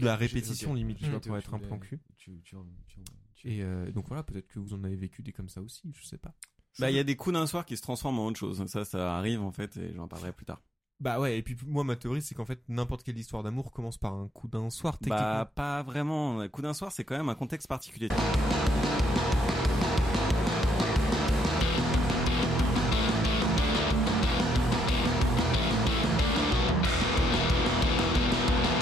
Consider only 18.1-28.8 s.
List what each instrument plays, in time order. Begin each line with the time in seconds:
18.18 picked electric bass A1, snare
18.34 picked electric bass D2, kick, open hi-hat
18.51 picked electric bass D2, snare
18.66 picked electric bass D2, kick, open hi-hat
18.83 picked electric bass D3, snare
18.99 picked electric bass E1, kick, open hi-hat
19.16 picked electric bass E1, snare
19.32 picked electric bass E1, kick, open hi-hat
19.49 picked electric bass E1, snare
19.65 picked electric bass E1, kick, open hi-hat
19.81 picked electric bass E1, snare
19.97 picked electric bass E1, kick, open hi-hat
20.14 picked electric bass G#1, snare
20.30 picked electric bass A1, kick, open hi-hat
20.46 picked electric bass A1, snare
20.63 picked electric bass A1, kick, open hi-hat
20.79 picked electric bass A1, snare
20.96 picked electric bass D2, kick, open hi-hat
21.12 picked electric bass D2, snare
21.28 picked electric bass D2, kick, open hi-hat
21.44 picked electric bass D#2, snare
21.60 picked electric bass E1, overdriven electric guitar E2 B2 E3, kick, open hi-hat
21.77 picked electric bass E1, overdriven electric guitar E2 B2, snare
21.94 picked electric bass E1, overdriven electric guitar E2 B2, kick, open hi-hat
22.10 picked electric bass E1, overdriven electric guitar E2 B2, snare
22.26 picked electric bass E1, overdriven electric guitar E2 B2 E3, kick, open hi-hat
22.43 picked electric bass E1, overdriven electric guitar E2 B2, snare
22.59 picked electric bass E1, overdriven electric guitar E2 B2, kick, open hi-hat
22.76 picked electric bass G#1, overdriven electric guitar E2 B2, snare
22.92 picked electric bass A1, overdriven electric guitar A2 E3 A3, kick, open hi-hat
23.09 picked electric bass A1, overdriven electric guitar A2 E3, snare
23.24 picked electric bass A1, overdriven electric guitar A2 E3 A3, kick, open hi-hat
23.41 picked electric bass C#2, overdriven electric guitar A2 E3, snare
23.58 picked electric bass D2, overdriven electric guitar D3 A3 D4, kick, open hi-hat
23.74 picked electric bass D2, overdriven electric guitar D3 A3 D4, snare
23.90 picked electric bass D2, overdriven electric guitar D3 A3, kick, open hi-hat
24.06 picked electric bass F#2, overdriven electric guitar D3 A3, snare
24.23 picked electric bass E1, overdriven electric guitar E2 B2 E3, kick, open hi-hat
24.39 picked electric bass E1, overdriven electric guitar E2 B2, snare
24.55 picked electric bass E1, overdriven electric guitar E2 B2, kick, open hi-hat
24.72 picked electric bass E1, overdriven electric guitar E2 B2, snare
24.87 picked electric bass E1, overdriven electric guitar E2 B2 E3, kick, open hi-hat
25.04 picked electric bass E1, overdriven electric guitar E2 B2, snare
25.21 picked electric bass E1, overdriven electric guitar E2 B2, kick, open hi-hat
25.37 picked electric bass E2, overdriven electric guitar E2 B2, snare
25.53 picked electric bass A1, overdriven electric guitar A2 E3 A3, kick, open hi-hat
25.70 picked electric bass A1, overdriven electric guitar A2 E3, snare
25.86 picked electric bass A1, overdriven electric guitar A2 E3 A3, kick, open hi-hat
26.03 picked electric bass C#2, overdriven electric guitar A2 E3, snare
26.19 picked electric bass D2, overdriven electric guitar D3 A3 D4, kick, open hi-hat
26.35 picked electric bass D2, overdriven electric guitar D3 A3 D4, snare
26.52 picked electric bass B1, overdriven electric guitar B2 F#3 B3, kick, snare
26.68 picked electric bass D#2, overdriven electric guitar B2 F#3, floor tom
26.84 picked electric bass E1, overdriven electric guitar E2 B2 E3, kick, crash
27.01 snare
27.17 picked electric bass E1, kick, crash
27.32 picked electric bass E1, overdriven electric guitar E2 B2 E3, snare
27.48 picked electric bass E1, distorted electric guitar E2 B2 E3, kick, crash
27.66 picked electric bass E1, snare
27.81 picked electric bass D2, overdriven electric guitar E2 B2 E3, kick, crash
27.99 picked electric bass E1, snare
28.15 picked electric bass E1, overdriven electric guitar E2 B2 E3, kick, crash
28.32 snare
28.48 picked electric bass E1, kick, crash
28.64 overdriven electric guitar E2 B2 E3, snare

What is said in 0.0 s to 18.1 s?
la répétition limite, tu vois, pour être un plan cul. Tu, tu, tu, tu- Et euh, donc voilà, peut-être que vous en avez vécu des comme ça aussi, je sais pas. Bah il y a des coups d'un soir qui se transforment en autre chose. Ça, ça arrive en fait et j'en parlerai plus tard. Bah ouais, et puis moi ma théorie c'est qu'en fait n'importe quelle histoire d'amour commence par un coup d'un soir techniquement. Bah pas vraiment. Un coup d'un soir, c'est quand même un contexte particulier.